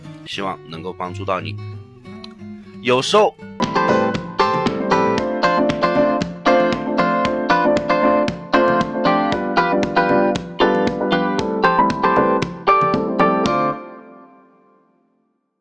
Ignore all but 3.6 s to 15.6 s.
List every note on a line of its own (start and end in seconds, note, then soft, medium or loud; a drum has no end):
3.60 3.72 A1 medium
3.60 3.86 G3 medium
3.60 3.86 A3 medium
3.60 3.86 C4 medium
3.60 3.86 E4 medium
3.60 3.86 B5 medium
3.60 muted clean electric guitar stroke soft
3.60 kick loud
3.60 snare loud
3.75 4.08 G4 medium
3.75 4.08 A4 medium
3.75 4.08 C5 medium
3.75 high conga medium
3.88 4.17 A2 medium
3.88 4.06 G3 medium
3.88 4.06 A3 medium
3.88 4.06 C4 medium
3.88 4.06 E4 medium
3.88 4.06 B4 medium
3.88 open hi-hat medium
3.88 low conga medium
4.14 4.42 A1 medium
4.14 kick loud
4.14 high conga medium
4.14 low conga medium
4.40 4.49 A2 medium
4.40 4.66 G4 loud
4.40 4.66 A4 loud
4.40 4.66 C5 loud
4.40 open hi-hat loud
4.54 high conga medium
4.54 low conga medium
4.65 4.75 A1 medium
4.65 4.76 G3 medium
4.65 4.76 A3 medium
4.65 4.77 C4 medium
4.65 4.77 E4 medium
4.65 4.77 A4 loud
4.65 kick loud
4.65 snare loud
4.79 4.90 G3 medium
4.79 4.90 A3 medium
4.79 4.90 C4 medium
4.79 4.90 E4 medium
4.79 4.90 C5 medium
4.91 5.01 A2 medium
4.91 5.15 G3 medium
4.91 5.15 A3 medium
4.91 5.15 C4 medium
4.91 5.15 E4 medium
4.91 5.18 G4 medium
4.91 5.18 A4 medium
4.91 5.15 A4 medium
4.91 5.18 B4 medium
4.91 open hi-hat medium
4.91 high conga loud
5.06 5.13 A2 loud
5.17 5.35 A3 medium
5.17 5.35 C4 medium
5.17 5.36 D4 medium
5.17 5.36 F4 medium
5.17 5.36 C5 loud
5.17 kick loud
5.43 5.57 D4 loud
5.43 5.57 F4 medium
5.43 5.58 C5 loud
5.43 open hi-hat loud
5.43 high conga medium
5.57 5.92 A3 medium
5.57 5.93 C4 medium
5.57 5.93 D4 medium
5.57 5.93 F4 medium
5.57 5.93 D5 medium
5.69 muted clean electric guitar stroke soft
5.69 kick loud
5.69 snare loud
5.83 6.15 D4 medium
5.83 6.15 F4 medium
5.83 6.16 C5 medium
5.83 high conga medium
5.95 6.13 A3 medium
5.95 6.13 C4 medium
5.95 6.13 D4 medium
5.95 6.13 F4 medium
5.95 6.14 D5 loud
5.95 open hi-hat medium
5.95 low conga medium
6.21 kick loud
6.21 high conga medium
6.46 6.83 A3 medium
6.46 6.83 C4 medium
6.46 6.73 D4 loud
6.46 6.84 D4 medium
6.46 6.73 F4 loud
6.46 6.84 F4 medium
6.46 6.73 C5 loud
6.46 6.84 C5 loud
6.46 open hi-hat loud
6.60 high conga medium
6.72 kick medium
6.72 snare loud
6.86 7.22 A3 medium
6.86 7.22 C4 medium
6.86 7.22 D4 medium
6.86 7.22 F4 medium
6.86 7.22 C5 medium
6.98 7.25 D4 medium
6.98 7.25 F4 medium
6.98 7.25 C5 medium
6.98 open hi-hat medium
6.98 high conga medium
7.24 7.42 A3 medium
7.24 7.42 C4 medium
7.24 7.42 D4 medium
7.24 7.43 F4 medium
7.24 7.43 C5 loud
7.24 kick loud
7.50 7.64 D4 loud
7.50 7.64 F4 loud
7.50 7.64 B4 loud
7.50 open hi-hat loud
7.50 high conga medium
7.64 7.99 A3 medium
7.64 8.00 C4 medium
7.64 8.00 D4 medium
7.64 8.00 F4 medium
7.64 8.00 D5 medium
7.76 muted clean electric guitar stroke soft
7.76 kick loud
7.76 snare loud
7.89 8.22 D4 medium
7.89 8.22 F4 medium
7.89 8.22 C5 medium
7.89 high conga medium
8.02 8.20 A3 medium
8.02 8.20 C4 medium
8.02 8.20 D4 medium
8.02 8.20 F4 medium
8.02 8.20 D5 loud
8.02 open hi-hat medium
8.28 kick loud
8.28 high conga medium
8.28 low conga medium
8.54 8.90 A3 loud
8.54 8.91 C4 medium
8.54 8.80 D4 loud
8.54 8.91 D4 medium
8.54 8.80 F4 loud
8.54 8.91 F4 medium
8.54 8.80 C5 loud
8.54 8.91 C5 loud
8.68 high conga medium
8.68 low conga medium
8.80 kick medium
8.80 snare loud
8.93 9.29 A3 medium
8.93 9.29 C4 medium
8.93 9.29 D4 medium
8.93 9.29 F4 medium
8.93 9.29 C5 medium
9.05 9.31 D4 medium
9.05 9.32 F4 medium
9.05 9.32 G4 medium
9.05 high conga medium
9.31 9.49 G3 medium
9.31 9.49 B3 medium
9.31 9.50 D4 medium
9.31 9.50 F4 medium
9.31 9.50 B4 loud
9.31 kick loud
9.57 9.71 F4 loud
9.57 9.71 G4 loud
9.57 9.72 B4 loud
9.57 high conga medium
9.71 10.06 G3 medium
9.71 10.07 B3 medium
9.71 10.07 D4 medium
9.71 10.07 F4 medium
9.71 10.07 D5 medium
9.83 muted clean electric guitar stroke soft
9.83 kick medium
9.83 snare loud
9.96 10.29 F4 medium
9.96 10.29 G4 medium
9.96 10.29 B4 medium
9.96 high conga medium
10.09 10.27 G3 medium
10.09 10.27 B3 medium
10.09 10.27 D4 medium
10.09 10.27 F4 medium
10.09 10.27 D5 medium
10.09 low conga medium
10.35 kick loud
10.35 high conga medium
10.60 10.97 G3 medium
10.60 10.97 B3 medium
10.60 10.97 D4 medium
10.60 10.87 F4 loud
10.60 10.98 F4 medium
10.60 10.87 G4 medium
10.60 10.87 A4 loud
10.60 10.98 B4 loud
10.60 open hi-hat loud
10.75 high conga medium
10.87 kick medium
10.87 snare loud
11.00 11.35 G3 medium
11.00 11.36 B3 medium
11.00 11.36 D4 medium
11.00 11.36 F4 medium
11.00 11.36 B4 medium
11.12 11.38 F4 medium
11.12 11.39 G4 medium
11.12 11.39 B4 loud
11.12 high conga medium
11.38 11.56 G3 medium
11.38 11.56 A3 medium
11.38 11.56 C4 medium
11.38 11.56 E4 medium
11.38 11.57 A4 loud
11.38 kick loud
11.64 11.78 G4 loud
11.64 11.78 A4 medium
11.64 11.78 C5 loud
11.64 high conga medium
11.78 12.13 G3 medium
11.78 12.13 A3 medium
11.78 12.13 C4 medium
11.78 12.14 E4 medium
11.78 12.14 B5 medium
11.90 muted clean electric guitar stroke soft
11.90 kick loud
11.90 snare loud
12.04 12.36 G4 medium
12.04 12.36 A4 medium
12.04 12.36 C5 medium
12.04 high conga medium
12.16 12.34 G3 medium
12.16 12.34 A3 medium
12.16 12.34 C4 medium
12.16 12.34 E4 medium
12.16 12.34 B4 loud
12.16 snare medium
12.16 low conga medium
12.42 kick loud
12.42 high conga medium
12.42 low conga medium
12.68 12.94 G4 loud
12.68 12.94 A4 medium
12.68 12.94 D5 loud
12.81 high conga medium
12.81 low conga medium
12.93 13.04 G3 loud
12.93 13.04 A3 medium
12.93 13.04 C4 medium
12.93 13.04 E4 medium
12.93 13.05 A4 loud
12.93 kick medium
12.93 snare loud
13.07 13.17 G3 medium
13.07 13.17 A3 medium
13.07 13.18 C4 medium
13.07 13.18 E4 medium
13.07 13.18 C5 medium
13.19 13.43 G3 medium
13.19 13.43 A3 medium
13.19 13.43 C4 medium
13.19 13.43 E4 medium
13.19 13.45 G4 medium
13.19 13.46 A4 medium
13.19 13.43 A4 medium
13.19 13.45 D5 loud
13.19 high conga medium
13.44 13.70 D2 loud
13.44 13.64 A3 medium
13.44 13.65 C4 medium
13.44 13.65 D4 medium
13.44 13.70 F4 medium
13.44 13.66 F4 medium
13.44 13.70 C5 medium
13.44 13.66 C5 medium
13.44 13.70 D5 medium
13.44 kick loud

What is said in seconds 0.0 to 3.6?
希望能够帮助到你。有时候，